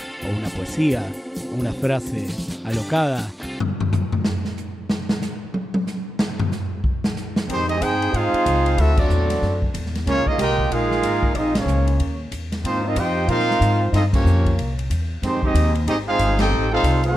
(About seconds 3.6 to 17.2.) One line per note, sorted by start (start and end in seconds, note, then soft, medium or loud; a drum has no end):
3.60 floor tom loud
3.81 floor tom loud
3.93 floor tom loud
3.93 hi-hat pedal medium
4.13 floor tom loud
4.25 snare loud
4.45 snare medium
4.57 hi-hat pedal soft
4.90 snare loud
5.09 snare loud
5.22 snare medium
5.22 hi-hat pedal medium
5.54 high tom medium
5.74 high tom loud
5.87 snare soft
5.87 hi-hat pedal medium
6.19 snare loud
6.39 floor tom loud
6.52 snare soft
6.52 hi-hat pedal medium
6.84 kick medium
7.04 snare loud
7.17 snare soft
7.17 hi-hat pedal soft
7.36 snare loud
7.48 7.80 F2 medium
7.48 7.67 D#3 medium
7.48 7.67 G#3 medium
7.48 7.68 G#3 medium
7.48 7.67 C4 medium
7.48 7.68 D#4 medium
7.48 7.68 G4 medium
7.48 7.68 C5 loud
7.48 kick soft
7.48 ride medium
7.68 7.80 G#3 medium
7.68 7.78 C4 medium
7.68 7.81 C4 medium
7.68 7.78 D#4 medium
7.68 7.80 G4 medium
7.68 7.81 G#4 medium
7.68 7.81 D#5 loud
7.68 ride medium
7.79 8.12 G2 loud
7.79 8.12 C4 medium
7.79 8.12 D#4 loud
7.79 8.14 D#4 medium
7.79 8.12 G#4 medium
7.79 8.14 G#4 medium
7.79 8.14 C5 medium
7.79 8.14 G5 loud
7.79 kick soft
7.79 hi-hat pedal medium
7.79 ride medium
8.02 ride medium
8.13 8.32 G#2 medium
8.13 8.78 G#3 loud
8.13 8.76 C4 loud
8.13 8.79 D#4 medium
8.13 8.78 F4 loud
8.13 8.79 G#4 loud
8.13 8.79 C5 loud
8.13 8.79 F5 loud
8.13 kick soft
8.13 ride medium
8.33 muted upright bass stroke soft
8.33 ride medium
8.46 8.77 C#2 loud
8.46 kick soft
8.46 hi-hat pedal medium
8.46 ride medium
8.66 ride medium
8.77 9.09 D2 medium
8.77 8.96 A3 medium
8.77 8.97 C4 medium
8.77 8.97 E4 medium
8.77 8.97 F#4 medium
8.77 8.98 A4 medium
8.77 8.99 E5 loud
8.77 kick soft
8.77 ride medium
8.96 9.61 F#3 medium
8.96 9.62 A3 medium
8.96 9.63 C4 medium
8.96 9.62 D4 medium
8.96 9.63 F#4 medium
8.96 9.63 A4 medium
8.96 9.63 D5 medium
8.96 kick loud
8.96 crash medium
9.09 9.41 E2 loud
9.09 hi-hat pedal medium
9.30 snare soft
9.30 ride medium
9.42 9.73 F#2 medium
9.42 kick soft
9.42 snare soft
9.62 kick medium
9.74 10.05 E2 loud
9.74 kick soft
9.74 hi-hat pedal soft
9.74 ride medium
9.86 snare soft
9.95 snare soft
9.95 ride medium
10.06 10.25 C#2 medium
10.06 10.25 G#3 medium
10.06 10.25 A#3 medium
10.06 10.26 A#3 medium
10.06 10.25 C#4 medium
10.06 10.26 F4 medium
10.06 10.26 G#4 medium
10.06 10.26 C#5 loud
10.06 kick soft
10.06 snare soft
10.06 ride medium
10.26 10.38 G#3 medium
10.26 10.39 A#3 medium
10.26 10.36 A#3 medium
10.26 10.39 D#4 medium
10.26 10.39 F4 medium
10.26 10.40 G#4 medium
10.26 10.39 D#5 loud
10.26 muted upright bass stroke soft
10.26 kick medium
10.38 10.70 C2 loud
10.38 10.69 G#3 loud
10.38 10.68 A#3 loud
10.38 10.70 F4 loud
10.38 10.68 G4 loud
10.38 10.70 A#4 loud
10.38 10.70 D#5 loud
10.38 10.70 G5 loud
10.38 kick soft
10.38 snare soft
10.38 hi-hat pedal medium
10.38 ride loud
10.59 kick medium
10.71 11.02 A#1 medium
10.71 11.33 G#3 loud
10.71 11.33 A#3 loud
10.71 11.34 D#4 loud
10.71 11.33 F4 loud
10.71 11.34 G#4 loud
10.71 11.34 A#4 loud
10.71 11.33 F5 loud
10.71 kick soft
10.71 ride medium
10.91 snare soft
11.03 11.34 G#1 medium
11.03 kick soft
11.03 hi-hat pedal soft
11.03 ride medium
11.23 kick medium
11.34 11.65 A#1 medium
11.34 11.57 D#4 medium
11.34 11.36 D5 medium
11.34 kick soft
11.34 ride medium
11.38 11.57 C4 medium
11.38 11.57 F4 medium
11.38 11.57 G#4 medium
11.38 11.57 D#5 loud
11.55 11.97 F3 medium
11.55 11.97 G#3 medium
11.55 12.17 A#3 medium
11.55 12.16 C#4 medium
11.55 11.98 F4 medium
11.55 11.99 G#4 medium
11.55 12.17 C#5 medium
11.55 snare loud
11.55 ride medium
11.66 11.98 C#2 loud
11.66 hi-hat pedal medium
11.87 ride medium
11.99 12.31 D#2 medium
11.99 kick soft
11.99 ride medium
12.32 12.63 E2 medium
12.32 kick soft
12.32 hi-hat pedal medium
12.32 ride medium
12.52 snare medium
12.52 ride medium
12.64 12.95 G#2 loud
12.64 12.83 D#3 medium
12.64 12.83 F3 medium
12.64 12.84 A#3 medium
12.64 12.83 C4 medium
12.64 12.84 D#4 medium
12.64 12.84 F4 medium
12.64 12.84 C5 loud
12.64 kick soft
12.64 ride medium
12.84 12.97 F3 medium
12.84 12.95 C4 medium
12.84 12.98 C4 medium
12.84 12.95 D#4 medium
12.84 12.98 F4 medium
12.84 12.98 A#4 medium
12.84 12.98 D#5 medium
12.96 13.27 F2 loud
12.96 13.27 C4 medium
12.96 13.29 D#4 medium
12.96 13.30 F4 loud
12.96 13.30 G4 loud
12.96 13.29 C5 loud
12.96 13.30 D#5 loud
12.96 13.30 G5 loud
12.96 kick soft
12.96 hi-hat pedal medium
12.96 ride medium
13.28 13.60 A#2 medium
13.28 13.89 F3 medium
13.28 13.89 C4 loud
13.28 13.90 D#4 loud
13.28 13.89 F4 loud
13.28 13.90 A#4 loud
13.28 13.90 C5 loud
13.28 13.90 F5 loud
13.28 kick soft
13.28 ride medium
13.40 snare soft
13.51 snare medium
13.61 13.92 G#2 loud
13.61 kick soft
13.61 hi-hat pedal medium
13.61 ride medium
13.93 14.24 G2 medium
13.93 14.04 C4 medium
13.93 14.02 D#4 medium
13.93 14.04 F4 medium
13.93 14.03 A4 medium
13.93 14.04 D#5 loud
13.93 kick soft
13.93 snare soft
13.93 ride medium
14.13 14.55 F3 medium
14.13 14.73 A#3 medium
14.13 14.74 A#3 medium
14.13 14.54 C#4 medium
14.13 14.56 F4 medium
14.13 14.55 G4 medium
14.13 14.55 C#5 loud
14.13 kick loud
14.13 crash medium
14.25 14.56 F2 loud
14.25 hi-hat pedal medium
14.46 kick medium
14.46 ride medium
14.58 14.89 C2 medium
14.58 kick soft
14.58 ride medium
14.79 ride medium
14.90 15.21 E2 medium
14.90 kick soft
14.90 hi-hat pedal medium
14.90 ride medium
15.22 15.53 F2 loud
15.22 15.41 D#3 medium
15.22 15.42 G#3 medium
15.22 15.42 C4 medium
15.22 15.42 D#4 medium
15.22 15.42 G4 medium
15.22 15.42 C5 loud
15.22 kick soft
15.22 snare soft
15.22 ride medium
15.43 15.73 G#3 medium
15.43 15.73 C4 medium
15.43 15.73 D#4 medium
15.43 15.73 G4 medium
15.43 15.73 G#4 medium
15.43 15.73 D#5 medium
15.43 kick medium
15.54 15.86 D#2 loud
15.54 kick soft
15.54 hi-hat pedal medium
15.54 ride loud
15.75 ride medium
15.86 16.18 G#1 medium
15.86 15.97 G#3 medium
15.86 15.97 C4 loud
15.86 15.97 C4 medium
15.86 15.97 D#4 medium
15.86 15.97 G4 medium
15.86 15.97 G#4 medium
15.86 15.98 D#5 loud
15.86 kick soft
15.86 ride medium
16.07 16.38 G#3 loud
16.07 16.37 C4 medium
16.07 16.37 D#4 loud
16.07 16.37 F4 medium
16.07 16.37 G#4 loud
16.07 16.37 C5 medium
16.07 16.37 F5 loud
16.18 16.50 G1 loud
16.18 kick soft
16.18 hi-hat pedal medium
16.18 ride medium
16.39 16.69 C4 loud
16.39 16.69 D#4 loud
16.39 16.70 D#4 loud
16.39 16.69 G4 medium
16.39 16.70 A4 loud
16.39 16.70 C5 loud
16.39 16.70 G5 loud
16.39 snare medium
16.39 ride medium
16.50 16.82 A1 loud
16.73 17.02 G3 medium
16.73 17.02 C4 loud
16.73 17.02 D#4 loud
16.73 17.02 F4 medium
16.73 17.02 A4 loud
16.73 17.02 C5 loud
16.73 17.02 F5 loud
16.83 17.14 C2 loud
16.83 kick soft
16.83 hi-hat pedal medium
16.83 ride medium
17.03 17.16 A3 medium
17.03 17.16 C4 medium
17.03 17.16 D#4 medium
17.03 17.16 F#4 medium
17.03 17.16 A4 medium
17.03 17.16 C5 medium
17.03 17.16 F#5 loud
17.03 ride medium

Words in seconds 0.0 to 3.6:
o una poesía, una frase alocada,